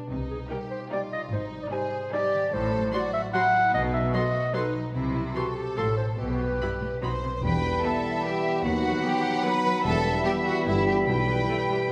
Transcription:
Already playing: B2 G3 B3 D4 G4
0.10 C2 C3 D#4
0.30 G3 G#4
0.50 G3 D#4 G4 A#4 G5
0.71 G4 C5
0.91 G3 D#4 F4 D5 G5
1.12 C4 D#5
1.32 G#1 G#2 D#4 C5
1.52 G3
1.63 D5
1.72 G3 C4 D#4 G#4 C5 G#5
1.92 C5
2.11 G3 D#4 G4 D5 G#5
2.33 D#3
2.53 A1 A2 A4 C5
2.73 F#3
2.93 F#3 C4 F#4 D5 C6
3.13 C5 E5
3.33 F#3 E4 F#4 F#5 C6
3.54 A3
3.73 B1 B2 D#4 D#5
3.93 A3 E5
4.14 F#3 C4 F#4 A4 D#5 C6
4.34 C5
4.54 F#3 A3 D#4 A4 B4 C6
4.74 F#3
4.95 C2 C3 E4
5.14 C4 E4
5.34 E3 F#4 G4 A4 C5 C6
5.55 G4
5.76 A1 A2 F3 A4 C6
5.97 C4 C5
6.18 B1 B2 G4 B4
6.40 G3
6.61 G2 G3 E4 B5
6.81 A2 B4
7.02 B1 B2 F#3 D#4 C5 B5 C6
7.23 C3 D#4 B4
7.36 C5
7.44 E1 E2 E3 G3 B3 E4 B4 G5 B5
7.65 G3
7.83 G3 B3 G4 A4 E5 A5
8.05 G3
8.24 G3 B3 G4 G5
8.46 G3
8.64 D#2 D#3 F#3 D#4 F#4 F#5
8.86 F#3
9.05 F#3 B3 F#4 G4 G5
9.26 F#3
9.45 F#3 B3 B4 B5
9.66 F#3
9.84 E1 E2 E3 G3 B3 E4 A4 E5 A5 B5
10.06 G3
10.25 G3 B3 G4 G5
10.45 G3 F#4 F#5
10.66 G1 G2 G3 B3 E4 E5
10.87 E4 G4 B4 G5
11.07 B1 B2 E4 B4 G5 B5
11.30 B3
11.50 A3 B4
11.71 G3 B3

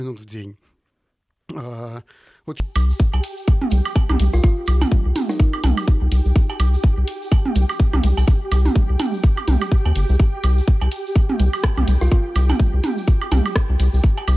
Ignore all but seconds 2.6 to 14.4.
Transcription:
Already playing: G4
2.75 C2, closed hi-hat, high woodblock, shaker
2.90 shaker
2.99 kick, shaker
3.13 C2, cowbell, claves
3.24 closed hi-hat, shaker
3.37 shaker
3.47 kick, shaker
3.61 mid tom
3.71 C2, closed hi-hat, shaker
3.85 high woodblock, shaker
3.95 kick, cowbell, claves, shaker
4.09 C2, mid tom, high woodblock
4.20 C2, closed hi-hat, shaker
4.33 C2 F4, shaker
4.43 F4, kick, shaker
4.67 C2, closed hi-hat, high woodblock, shaker
4.81 mid tom, cowbell, claves, shaker
4.91 kick, shaker
5.05 C2
5.16 closed hi-hat, mid tom, shaker
5.29 D#4, shaker
5.40 kick
5.53 high woodblock
5.64 C2, closed hi-hat, mid tom, cowbell, claves, shaker
5.77 high woodblock, shaker
5.88 kick, shaker
6.01 C2
6.11 C2, closed hi-hat, shaker
6.25 C2, shaker
6.36 kick, shaker
6.50 cowbell, claves
6.60 C2, closed hi-hat, high woodblock, shaker
6.74 shaker
6.84 kick, shaker
6.97 C2
7.08 closed hi-hat, shaker
7.22 shaker
7.32 kick, cowbell, claves, shaker
7.45 mid tom
7.55 C2, closed hi-hat, shaker
7.69 high woodblock, shaker
7.79 kick, shaker
7.93 C2, mid tom, high woodblock
8.03 C2, closed hi-hat, shaker
8.17 C2, cowbell, claves, shaker
8.28 kick, shaker
8.52 C2, closed hi-hat, high woodblock, shaker
8.65 mid tom, shaker
8.75 kick, shaker
8.89 C2
9.00 closed hi-hat, mid tom, cowbell, claves, shaker
9.14 shaker
9.23 kick, shaker
9.37 high woodblock
9.48 C2, closed hi-hat, mid tom, shaker
9.61 high woodblock, shaker
9.72 kick, shaker
9.85 D#2, cowbell, claves
9.95 G1, closed hi-hat, shaker
10.09 C2, shaker
10.19 kick, shaker
10.44 C2, closed hi-hat, high woodblock, shaker
10.58 shaker
10.68 kick
10.81 C2, cowbell, claves
10.91 closed hi-hat, shaker
11.06 shaker
11.16 kick, shaker
11.29 mid tom
11.39 C2, closed hi-hat, shaker
11.53 high woodblock, shaker
11.64 kick, cross-stick, cowbell, claves, shaker
11.77 C2, mid tom, high woodblock
11.87 C2, closed hi-hat, shaker
12.01 C2 F4, shaker
12.11 F4, kick, shaker
12.35 C2, closed hi-hat, high woodblock, shaker
12.50 mid tom, cowbell, claves, shaker
12.60 kick, shaker
12.73 C2
12.84 closed hi-hat, mid tom, shaker
12.98 shaker
13.07 kick, shaker
13.22 high woodblock
13.32 C2, closed hi-hat, mid tom, cowbell, claves, shaker
13.45 high woodblock, shaker
13.56 kick, cross-stick, shaker
13.69 C2
13.80 C2, closed hi-hat, shaker
13.93 C2, shaker
14.03 kick, shaker
14.17 cowbell, claves
14.28 C2, closed hi-hat, high woodblock, shaker

